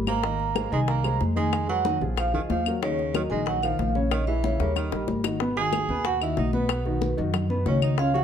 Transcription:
Already playing: G#1
0.07 G#3 A#3 G#4 C5 A#5, high bongo, high conga, claves
0.23 D#3 D#4 D#5, high bongo, high conga
0.39 high bongo, high conga
0.55 G#3 G#4 C5, high bongo, high conga, claves
0.72 C2 D#3 G#3 D#4 D#5 G#5, high bongo, high conga
0.88 A#3 A#5, high bongo, high conga
1.04 G#3 G#4 C5, high conga, claves
1.21 F2, high bongo, low bongo, high conga
1.36 D#3 G#3 D#4 D#5 G#5, high bongo, high conga
1.53 high bongo, high conga, claves
1.68 F#3 G#3 G#4 B4 F#5, high bongo, high conga
1.85 D#3 D#4 D#5, high bongo, high conga
2.01 A#1 F3 F4 G#4, high bongo, high conga
2.17 F3 F5, high bongo, high conga, claves
2.33 D2 D#3 F3 F4 G#4 D#5, high conga
2.50 D#2 F3 F5, high bongo, low bongo, high conga
2.66 F#3 F#4 A#4, high bongo, high conga, claves
2.82 C#3 D#3 D#4 C#5 D#5, high bongo, high conga
2.98 high bongo, high conga
3.14 D#3 F#3 F#4 A#4 D#5, high bongo, high conga, claves
3.30 A#1 D#3 G#3 D#4 D#5 G#5, high bongo, high conga
3.46 F#3 F#5, high bongo, high conga
3.63 D#3 F3 F4 A#4 F5, high conga, claves
3.79 A#1, high bongo, low bongo, high conga
3.95 C#3 C#4 C#5, high bongo, high conga
4.11 D#3 D#5, high bongo, high conga, claves
4.27 E3 E4 G#4 E5, high bongo, high conga
4.43 C#3 C#4 C#5, high bongo, high conga
4.60 D#2 C#3 G3 G4 A#4 C#5, high bongo, high conga
4.76 D#3 D#5, high bongo, high conga, claves
4.92 A#1 G3 G4 A#4, high bongo, high conga
5.08 G#1, low bongo, high conga
5.24 D#3 D#4 F#4, low bongo, claves
5.40 B2 B3 B4, high bongo, high conga
5.56 D#3 D#4 F#4 G#4 G#5, high bongo, high conga
5.73 high bongo, high conga, claves
5.89 D#2 B2 B3 B4, high bongo, high conga
6.05 F#4 F#5, high bongo, high conga
6.21 D#3 D#4 E4 F#4 E5, high conga, claves
6.37 B1 D#4 D#5, high bongo, low bongo, high conga
6.53 B2 B3 B4, high bongo, high conga
6.69 high bongo, high conga, claves
6.85 D#3 D#4 F#4, high bongo, high conga
7.02 high bongo, high conga
7.17 F#2 D#3 D#4 F#4, high bongo, high conga
7.34 high bongo, high conga, low conga, claves
7.50 B2 B3 B4, high conga, low conga
7.66 C#2 D#3 C#4 D#4 F#4 C#5, high bongo, low bongo, high conga
7.82 D#4 D#5, high bongo, high conga, claves
7.98 C#3 C#4 F4 C#5 F5, high bongo, high conga
8.14 F3 F4 F#4 G#4 F#5, high bongo, high conga

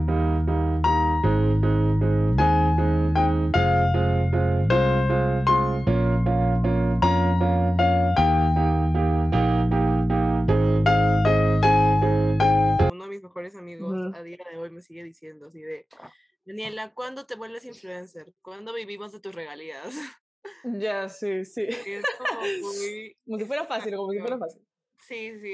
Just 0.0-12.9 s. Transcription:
Already playing: D#2 A#4
0.08 G3 A#3 D#4
0.47 G3 A#3 D#4
0.84 G3 A#3 D#4 A#5
1.23 G#1 G#3 C4 D#4
1.63 G#3 C4 D#4
2.01 G#3 C4 D#4
2.38 D#2 G#3 C4 D#4 G#5
2.78 G#3 C4 D#4
3.16 G#3 C4 D#4 G5
3.54 F1 G#3 C4 F4 F5
3.94 G#3 C4 F4
4.33 G#3 C4 F4
4.70 C2 G#3 C4 F4 C5
5.09 G#3 C4 F4
5.47 G#3 C4 F4 C6
5.87 A#1 A#3 C#4 F4
6.26 A#3 C#4 F4
6.64 A#3 C#4 F4
7.02 F2 A#3 C#4 F4 A#5
7.40 A#3 C#4 F4
7.79 A#3 C#4 F4 F5
8.16 D#2 A#3 D#4 G4 G5
8.56 A#3 D#4 G4
8.95 A#3 D#4 G4
9.32 A#1 A#3 D#4 G4
9.71 A#3 D#4 G4
10.10 A#3 D#4 G4
10.48 G#1 C4 D#4 G#4
10.86 C4 D#4 G#4 F5
11.25 C4 D#4 G#4 D#5
11.63 C4 D#4 G#4 G#5
12.02 C4 D#4 G#4
12.40 C4 D#4 G#4 G5
12.79 F1 C4 F4 G#4

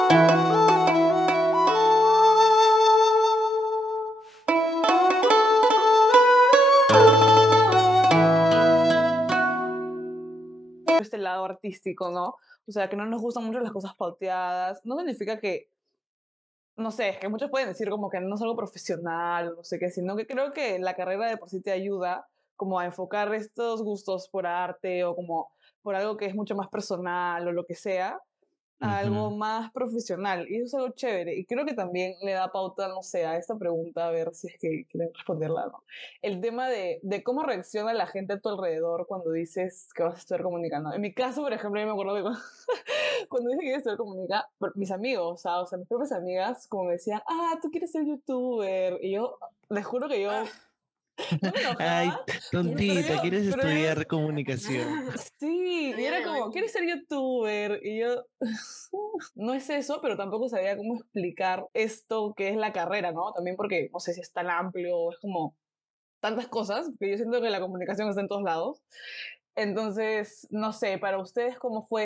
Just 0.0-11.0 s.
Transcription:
Already playing: F#4 F#5
0.09 E3 E4
0.15 F#4 E5
0.21 E4
0.29 F#4
0.35 F#5
0.50 A4
0.55 A5
0.68 F#4
0.76 F#5
0.87 E4
0.93 E5
1.09 F#4 F#5
1.28 E4
1.34 E5
1.53 B5
1.67 F#4 A4
1.74 A5
2.04 G4
2.23 G#4
2.41 A4
4.48 E4
4.54 E5
4.84 A4
4.88 F#4 F#5
5.10 F#4 F#5
5.23 B4 B5
5.29 A4 A5
5.63 B4
5.69 A4 A5
5.77 F#4 A4
6.09 B4 B5
6.14 B4
6.48 C#5
6.53 C#5 C#6
6.89 A2 A4 A5
6.93 A4
7.00 A4
7.07 A4
7.13 A4
7.21 A4
7.28 A4
7.37 A4
7.52 A4
7.67 F#4 F#5
7.72 F#4
8.02 F#4
8.08 E3 E4 E5
8.51 B3
8.90 E4
9.28 F#4
10.86 E4 E5

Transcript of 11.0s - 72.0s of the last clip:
este lado artístico, ¿no? O sea, que no nos gustan mucho las cosas pauteadas. No significa que, no sé, es que muchos pueden decir como que no es algo profesional, no sé qué, sino que creo que la carrera de por sí te ayuda como a enfocar estos gustos por arte o como por algo que es mucho más personal o lo que sea, a algo Ujú. más profesional. Y eso es algo chévere. Y creo que también le da pauta, no sé, a esta pregunta, a ver si es que quieren responderla o no. El tema de, de cómo reacciona la gente a tu alrededor cuando dices que vas a estudiar comunicando. En mi caso, por ejemplo, yo me acuerdo que cuando, cuando dije que iba a estudiar comunica, mis amigos, o sea, mis propias amigas, como me decían, ah, tú quieres ser youtuber. Y yo, les juro que yo Ay, tontita, ¿quieres pero- estudiar comunicación? Sí, y era como. ¿quieres ser youtuber? Y yo, no es eso, pero tampoco sabía cómo explicar esto que es la carrera, ¿no? También porque no sé si es tan amplio o es como tantas cosas, porque yo siento que la comunicación está en todos lados. Entonces, no sé, para ustedes, ¿cómo fue